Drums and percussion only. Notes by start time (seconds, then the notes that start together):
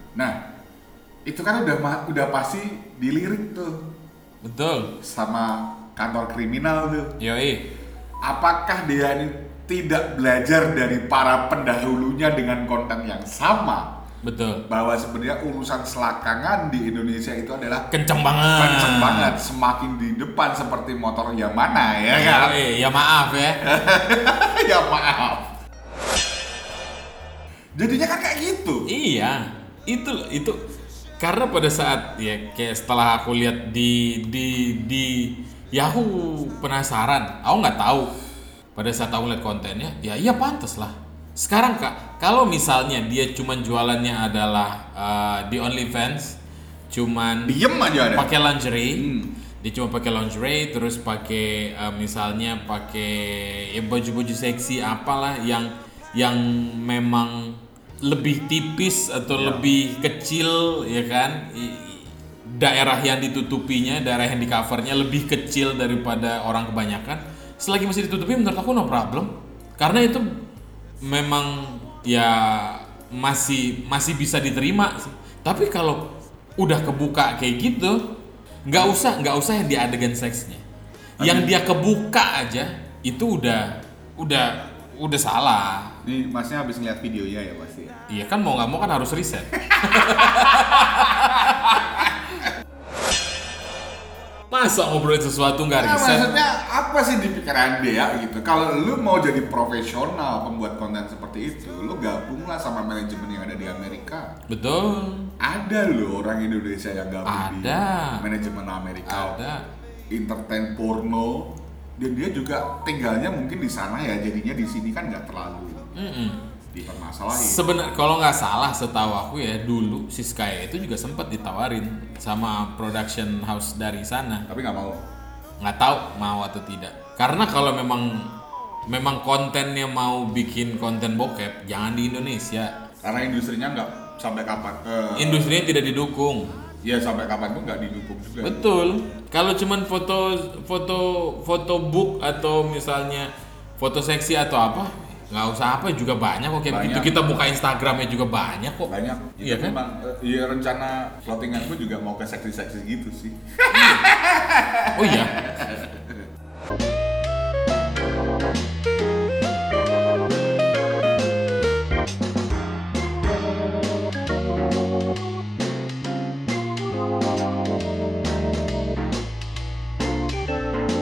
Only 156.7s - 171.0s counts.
156.79 snare, hi-hat pedal, ride
157.24 ride
157.67 snare, hi-hat pedal, ride
157.96 ride
158.40 ride
158.55 snare, hi-hat pedal, ride
158.84 ride
158.99 ride
159.42 snare, hi-hat pedal, ride
159.86 ride
160.30 snare, hi-hat pedal, ride
160.59 ride
160.74 ride
161.18 snare, hi-hat pedal, ride
161.48 ride
161.62 snare, ride
161.91 kick
162.07 hi-hat pedal
162.21 snare
162.36 snare
162.50 kick, crash
162.95 snare, hi-hat pedal, ride
163.23 kick, crash
163.83 snare, hi-hat pedal, ride
164.12 ride
164.27 ride
164.71 snare, hi-hat pedal, ride
165.00 ride
165.16 ride
165.60 snare, hi-hat pedal, ride
165.89 ride
166.04 ride
166.48 snare, hi-hat pedal, ride
166.77 ride
167.21 snare, ride
167.36 hi-hat pedal
167.65 ride
167.80 ride
168.24 snare, hi-hat pedal, ride
168.53 snare, ride
168.68 ride
169.12 snare, hi-hat pedal, ride
169.41 ride
169.56 ride
170.00 snare, hi-hat pedal, ride
170.29 ride
170.89 snare, hi-hat pedal, ride